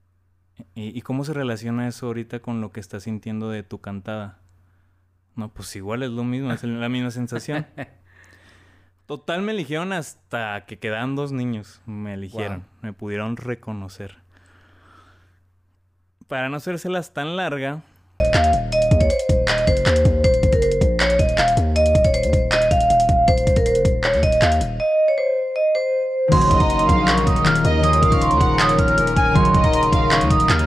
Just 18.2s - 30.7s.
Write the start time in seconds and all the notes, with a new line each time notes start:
Already playing: D#1 D#5
18.25 closed hi-hat
18.34 D#2 F5, clap, closed hi-hat
18.44 closed hi-hat
18.53 D#1, closed hi-hat
18.72 D#5, closed hi-hat
18.82 closed hi-hat
18.91 D#2, kick, closed hi-hat
19.00 C#5, kick, closed hi-hat
19.10 C5, closed hi-hat
19.19 closed hi-hat
19.29 D#1, kick, closed hi-hat
19.48 D#5, clap, closed hi-hat
19.58 closed hi-hat
19.67 F#1 C5, kick, closed hi-hat
19.77 closed hi-hat
19.86 D#2, clap, closed hi-hat
19.96 closed hi-hat
20.05 D#2, kick, closed hi-hat
20.24 D#1 C5, kick, closed hi-hat
20.34 closed hi-hat
20.43 F#1, kick, closed hi-hat
20.53 A#4, kick, closed hi-hat
20.62 C5, closed hi-hat
20.71 closed hi-hat
20.81 A#1, kick, closed hi-hat
21.00 C#5, clap, closed hi-hat
21.10 closed hi-hat
21.19 D#1 D#5, kick, closed hi-hat
21.29 closed hi-hat
21.38 D#1 F5, clap, closed hi-hat
21.48 closed hi-hat
21.57 D#2, closed hi-hat
21.76 D#5, closed hi-hat
21.86 closed hi-hat
21.95 D#1, kick, closed hi-hat
22.04 C#5, kick, closed hi-hat
22.14 C5, closed hi-hat
22.23 D#2, closed hi-hat
22.33 D#1, kick, closed hi-hat
22.52 D#5, clap, closed hi-hat
22.62 closed hi-hat
22.71 D#1 F5, kick, closed hi-hat
22.81 closed hi-hat
22.90 D#1, closed hi-hat
23.00 closed hi-hat
23.09 D#1, kick, closed hi-hat
23.28 D#1 C5, kick, closed hi-hat
23.38 closed hi-hat
23.47 D#1, kick, closed hi-hat
23.56 D#1 A#4, kick, closed hi-hat
23.66 C5, closed hi-hat
23.75 F#1, closed hi-hat
23.85 D#1, kick, closed hi-hat
24.04 C#5, clap, closed hi-hat
24.13 D#2, closed hi-hat
24.23 D#1 D#5, kick, closed hi-hat
24.32 closed hi-hat
24.42 D#2 F5, clap, closed hi-hat
24.52 closed hi-hat
24.61 D#1, closed hi-hat
24.80 D#5
25.08 C#5
25.18 C5
25.56 D#5
25.75 C5
26.28 D#3 A#3
26.32 D#1 C#3 D#3 F#3 C#4 D#4 A#4 C6, kick, closed hi-hat, crash
26.36 F#4
26.41 closed hi-hat
26.51 F#1 D#5, kick, closed hi-hat
26.60 A#5, kick, closed hi-hat
26.70 C6, closed hi-hat
26.79 closed hi-hat
26.89 A#1 F5, kick, closed hi-hat
27.08 C#6, clap, closed hi-hat
27.18 closed hi-hat
27.27 D#1 D#6, kick, closed hi-hat
27.36 closed hi-hat
27.43 D#1 D#3 A#3 C#4 F6, clap, closed hi-hat
27.48 F4
27.56 closed hi-hat
27.65 D#2 D#5, closed hi-hat
27.80 C#3 D#3 F3 A#3 C#4 D#6, closed hi-hat
27.86 C#4 C5
27.93 closed hi-hat
28.03 D#1 F5, kick, closed hi-hat
28.12 C#6, kick, closed hi-hat
28.21 C6, closed hi-hat
28.31 D#2, closed hi-hat
28.41 D#1 F#5, kick, closed hi-hat
28.59 D#6, clap, closed hi-hat
28.69 closed hi-hat
28.79 D#1 F6, kick, closed hi-hat
28.88 closed hi-hat
28.98 D#1, closed hi-hat
29.07 closed hi-hat
29.16 D#1 G#5, kick, closed hi-hat
29.31 D#3 A#3
29.35 D#1 C#3 D#3 F#3 D#4 F#4 C6, kick, closed hi-hat
29.40 C#5
29.45 closed hi-hat
29.55 D#1 D#5, kick, closed hi-hat
29.64 A#5, kick, closed hi-hat
29.74 C6, closed hi-hat
29.83 closed hi-hat
29.93 D#1 F5, kick, closed hi-hat
30.11 C#6, clap, closed hi-hat
30.21 D#2, closed hi-hat
30.31 D#1 D#6, kick, closed hi-hat
30.40 closed hi-hat
30.49 D#2 F6, clap, closed hi-hat
30.59 closed hi-hat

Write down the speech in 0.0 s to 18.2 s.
¿Y, y cómo se relaciona eso ahorita con lo que estás sintiendo de tu cantada? No, pues igual es lo mismo, es la misma sensación. Total, me eligieron hasta que quedaban dos niños. Me eligieron, Wow. me pudieron reconocer. Para no hacérselas tan larga,